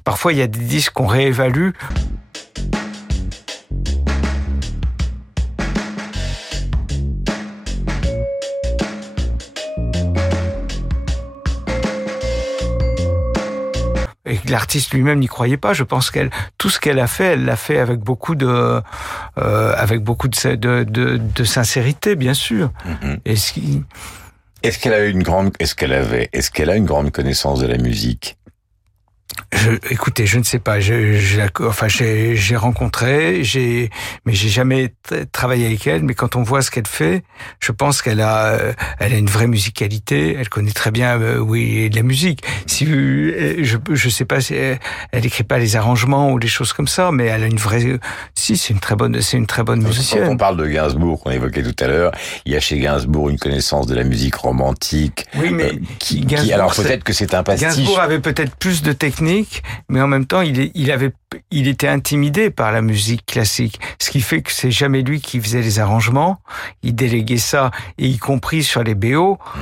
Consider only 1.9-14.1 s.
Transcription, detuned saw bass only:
X:1
M:4/4
L:1/16
Q:"Swing 16ths" 1/4=79
K:Bbm
V:1 name="Detuned saw bass" clef=bass
G,,, z2 G,,, z2 G,,, z2 G,,, D,,3 D,, E,,, z | z3 G,,, z2 G,,, z G,,,2 D,, G,,, z2 G,,,2 | B,,, z2 B,,, z2 B,,, z2 B,,, F,,3 F,,, F,,, z | z3 B,,, z2 B,,, z B,,,2 F,, B,,, z2 B,,,2 |]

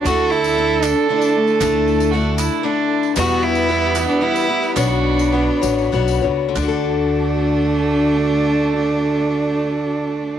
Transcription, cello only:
X:1
M:3/4
L:1/16
Q:1/4=108
K:D
V:1 name="Cello"
F2 E4 D2 D2 A,2- | A,8 z4 | F2 E4- E D E4 | D8- D2 z2 |
D12- | D12 |]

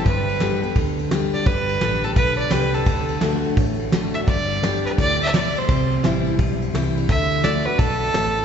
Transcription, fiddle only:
X:1
M:4/4
L:1/8
Q:"Swing" 1/4=171
K:G
V:1 name="Fiddle"
B4 z3 d | B3 A B d B A- | A2 z4 z e | d3 B d e d c- |
c2 z6 | e2 d B A4 |]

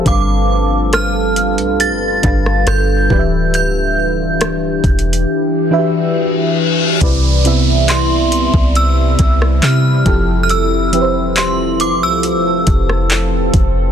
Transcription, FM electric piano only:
X:1
M:4/4
L:1/8
Q:1/4=69
K:C
V:1 name="FM electric piano"
[G,DABf]3 z2 [G,DABf]2 [E,DGBde]- | [E,DGBde]2 z3 [E,D^FGBe]2 z | [C,CEBd] [C,B,CEe]3 z3 [F,CEGA]- | [F,CEGA] [F,CEGBc]3 z4 |]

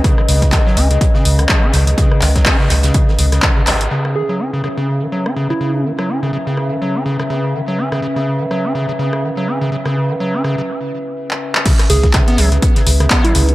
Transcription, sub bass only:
X:1
M:4/4
L:1/8
Q:"Swing 16ths" 1/4=124
K:C#m
V:1 name="Sub bass" clef=bass
z C,, z C,, z C,, z C,, | z C,, z C,, z C,, z G,,, | z8 | z8 |
z8 | z8 | z C,, z C,, z C,, z C,, |]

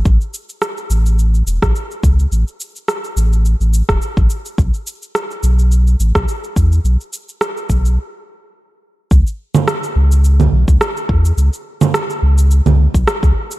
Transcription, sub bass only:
X:1
M:4/4
L:1/16
Q:"Swing 16ths" 1/4=106
K:C#m
V:1 name="Sub bass" clef=bass
A,,, z4 z A,,,4 E,,, A,,, z2 C,,2 | A,,, z4 z A,,,3 A,,,2 E,,, z A,,, z2 | B,,, z4 z B,,,4 A,,, B,,, z2 E,,2 | B,,, z4 z B,,,2 z8 |
C,, z4 z C,,4 B,,, C,, z2 E,,2 | C,, z4 z C,,3 C,,2 B,,, z C,, z2 |]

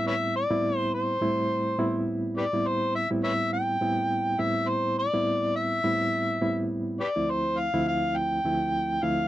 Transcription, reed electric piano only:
X:1
M:4/4
L:1/16
Q:"Swing 16ths" 1/4=104
K:Am
V:1 name="Reed electric piano"
[A,,G,B,CE]3 [A,,G,B,CE]4- [A,,G,B,CE] [A,,G,A,CE]4 [A,,G,B,CE]4- | [A,,G,B,CE] [A,,G,B,CE]4 [A,,G,B,CE]4- [A,,G,B,CE] [A,,G,B,CE]4 [A,,G,B,CE]2- | [A,,G,B,CE]3 [A,,G,B,CE]4- [A,,G,B,CE] [A,,G,B,CE]4 [A,,G,B,CE]4 | z [D,,F,A,CE]4 [D,,F,A,CE]4- [D,,F,A,CE] [D,,F,A,CE]4 [D,,F,A,CE]2 |]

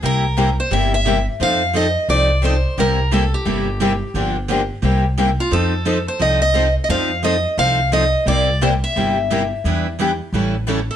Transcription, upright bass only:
X:1
M:4/4
L:1/8
Q:"Swing" 1/4=175
K:Cmix
V:1 name="Upright bass" clef=bass
C,,4 G,,,4 | F,,4 C,,4 | C,,4 G,,,4 | G,,,4 C,,4 |
F,,4 C,,4 | F,,4 C,,4 | C,,4 G,,,4 | E,,4 A,,,4 |]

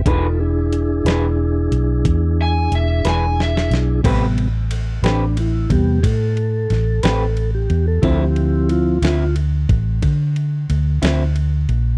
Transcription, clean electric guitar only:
X:1
M:12/8
L:1/8
Q:3/8=60
K:Am
V:1 name="Clean electric guitar"
[E,D^GB] z2 [E,DGB] z4 z [E,DGB] z2 | [A,CGB] z2 [A,CGB] z4 z [A,CGB] z2 | [D,F,CE] z2 [D,F,CE] z4 z [D,F,CE] z2 |]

